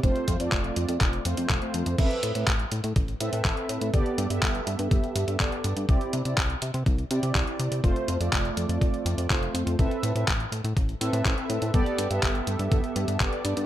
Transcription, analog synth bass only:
X:1
M:4/4
L:1/16
Q:1/4=123
K:Am
V:1 name="Analog synth bass" clef=bass
F,,, z F,, F,, F,,,2 F,, F,, F,,,2 F,, F,, F,,, z F,, F,, | A,,, z A,, A,, A,,,2 A,, A,, A,,,2 A,, A,, A,,, z A,, A,, | G,,, z G,, G,, G,,,2 G,, G,, G,,, z G,, G,, G,,, z G,, G,, | C,, z C, C, C,,2 C, C, C,,2 C, C, C,, z C, C, |
F,,, z F,, F,, F,,,2 F,, F,, F,,, z F,, F,, F,,,2 F,, F,, | A,,, z A,, A,, A,,,2 A,, A,, A,,,2 A,, A,, A,,, z A,, A,, | G,,, z G,, G,, G,,,2 G,, G,, G,,, z G,, G,, G,,, z G,, G,, |]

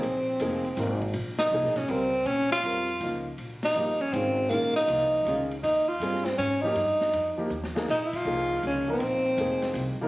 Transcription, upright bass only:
X:1
M:3/4
L:1/8
Q:"Swing" 1/4=160
K:Bbdor
V:1 name="Upright bass" clef=bass
B,,,2 F,,,2 A,,,2 | B,,,2 (3C,, B,,, A,,, D,,2 | B,,2 F,,2 D,,2 | B,,,2 G,,,2 A,,,2 |
B,,,2 C,,2 D,,2 | E,,2 G,,2 A,,2 | G,,2 F,,2 E,,2 | B,,,2 C,,2 D,,2 |
B,,,2 F,,,2 C,, z |]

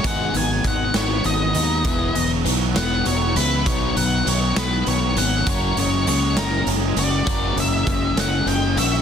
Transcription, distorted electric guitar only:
X:1
M:6/8
L:1/8
Q:3/8=66
K:F#mix
V:1 name="Distorted electric guitar" clef=bass
G,, D, G, B, G, D | E, F, F, B, F, E | B,, D, D, B, D, C | F, G, G, C G, F |
F, G, G, C G, F |]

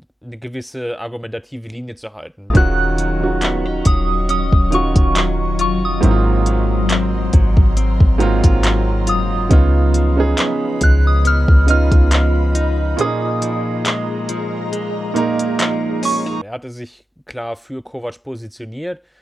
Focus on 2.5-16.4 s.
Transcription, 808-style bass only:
X:1
M:4/4
L:1/16
Q:"Swing 16ths" 1/4=69
K:Ebm
V:1 name="808-style bass" clef=bass
E,,,6 E,,,3 E,,,2 E,,,3 F,,,2 | A,,,6 A,,, A,,,2 A,,,2 A,,,3 G,,,2 | D,,4 z2 D,,3 D,,2 D,,4- D,, | z16 |]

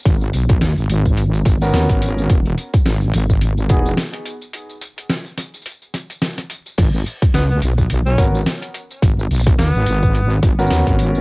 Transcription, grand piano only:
X:1
M:4/4
L:1/16
Q:"Swing 16ths" 1/4=107
K:G#m
V:1 name="Grand piano"
z8 z3 [B,CFA]4- [B,CFA] | z8 z2 [B,DFG] z4 z | z16 | z8 z2 [B,CFA] z4 z |
z8 z3 [B,CFA]4- [B,CFA] |]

